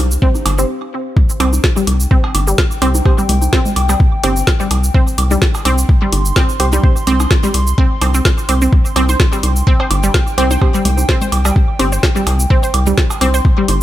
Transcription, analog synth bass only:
0.00 C2
0.46 G1
1.40 C2
1.87 C2
2.35 G1
2.82 C2
3.29 C2
3.76 C2
4.24 G1
4.71 C2
5.18 C2
5.65 C2
6.13 G1
6.60 C2
7.07 C2
7.54 C2
8.02 C2
8.49 C2
8.96 C2
9.43 C2
9.91 G1
10.38 C2
10.85 C2
11.32 C2
11.80 G1
12.27 C2
12.74 C2
13.21 C2
13.68 G1

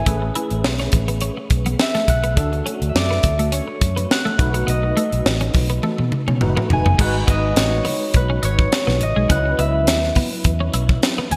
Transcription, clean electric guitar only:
0.06 A3
0.22 muted clean electric guitar stroke
0.36 E4
0.80 C#4
0.93 muted clean electric guitar stroke
1.08 B3
1.22 C#4
1.37 muted clean electric guitar stroke
1.66 B3
1.95 A3
2.08 muted clean electric guitar stroke
2.24 B3
2.37 D4
2.53 muted clean electric guitar stroke
2.66 C#4
3.11 B3
3.24 muted clean electric guitar stroke
3.39 A3
3.52 C#4
3.68 muted clean electric guitar stroke
3.97 B3
4.25 A3
4.39 muted clean electric guitar stroke
4.54 B3
4.67 B3
4.83 muted clean electric guitar stroke
4.97 A3
5.41 C#4
5.54 muted clean electric guitar stroke
5.70 B3
5.83 A3
5.99 muted clean electric guitar stroke
6.28 C#4
6.57 B3
6.70 muted clean electric guitar stroke
6.86 B3
6.99 G#3
7.14 muted clean electric guitar stroke
7.27 B3
7.85 B3
8.14 muted clean electric guitar stroke
8.30 C#4
8.43 D#4
8.87 B3
9.01 muted clean electric guitar stroke
9.16 G#3
9.30 C#4
9.46 muted clean electric guitar stroke
9.59 B3
10.16 B3
10.45 muted clean electric guitar stroke
10.60 C#4
10.74 E4
11.18 B3
11.31 muted clean electric guitar stroke

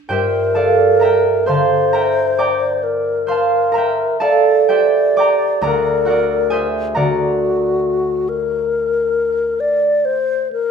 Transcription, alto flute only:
0.10 A#4
1.47 C5
2.83 A#4
4.23 D5
5.65 A#4
6.96 F#4
8.29 A#4
9.60 D5
10.05 C5
10.53 A#4

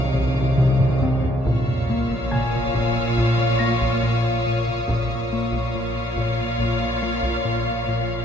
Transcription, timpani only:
0.04 C3
0.11 C3
0.19 C3
0.27 C3
0.34 C3
0.42 C3
0.50 C3
0.58 C3
0.65 C3
0.72 C3
0.80 C3
0.88 C3
0.96 C3
1.04 C3
1.12 C3
1.19 C3
1.27 C3
1.34 C3

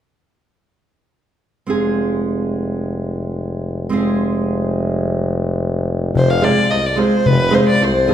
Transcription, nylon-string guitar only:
1.67 G#3 C4 F4 G#4
3.89 G#3 C4 F4 G#4
6.41 G#3 C4 F4 G#4
6.96 G#3 C4 F4 G#4
7.50 G#3 C4 F4 G#4
8.07 G#3 C4 F4 G#4

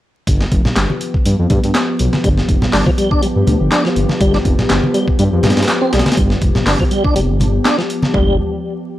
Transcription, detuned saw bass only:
0.27 G1
0.52 F1
0.76 G1
1.26 G2
1.39 F2
1.50 G2
1.64 G2
2.00 B1
2.24 G1
2.49 F1
2.62 G1
2.73 G1
3.36 G2
3.47 D2
3.60 G1
3.96 G1
4.21 G1
4.45 F1
4.70 G1
5.19 G2
5.32 F2
5.44 G2
5.57 G2
5.93 B1
6.17 G1
6.42 F1
6.55 G1
6.66 G1
7.16 F1
7.29 G1
8.14 G1

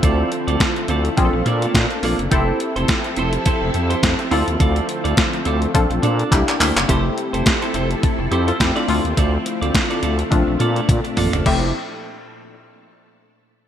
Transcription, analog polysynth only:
Already playing: C4 E4 F4 A4
1.17 C4 D4 F4 G#4
1.25 A4
2.31 C4 E4 G4 A4
4.31 C4 E4 F4 A4
5.74 C4 D4 F4 A4
6.31 A#3 D4 E4 G4
6.88 A3 C4 E4 G4
8.32 E4 G4
8.47 F4 A4
8.60 E4 G4
8.76 D4 F4
8.88 A3 C4 E4 F4
10.31 A3 C4 D4 F4
11.46 A3 C4 E4 G4

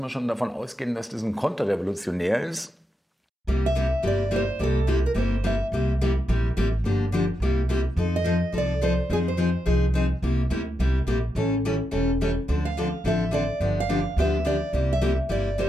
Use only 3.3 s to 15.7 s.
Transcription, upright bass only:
3.47 C2
4.04 G1
4.60 C2
5.15 G1
5.72 C2
6.28 A#1
6.57 A1
6.84 G1
7.40 C2
7.97 F2
8.53 C2
9.10 F2
9.67 C2
10.22 C2
10.50 D2
10.79 C2
11.07 A#1
11.35 A1
11.93 E1
12.49 D2
13.04 A1
13.60 G1
14.17 D2
14.73 C2
15.29 G1

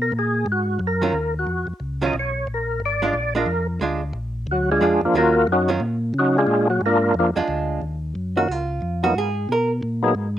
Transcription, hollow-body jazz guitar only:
1.02 D#3 F#3 C#4 F4
2.02 D#3 F#3 C#4 F4
3.02 G#3 D4 F4
3.35 G#3 D4 F4
3.81 G#3 D4 F4
4.81 G#3 D4 F4
5.15 D#3 F#3 C#4 F4
5.68 D#3 F#3 C#4 F4
7.36 G#3 D4 F4
8.37 F#4
8.51 F4
9.04 F#4
9.18 G#4
9.52 A#4

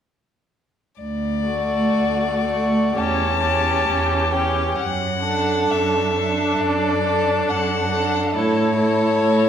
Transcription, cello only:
1.01 D2
1.97 D2
2.98 E2
3.89 E2
4.80 F#2
5.72 F#2
6.60 F#2
7.48 F#2
8.35 A2
9.23 A2

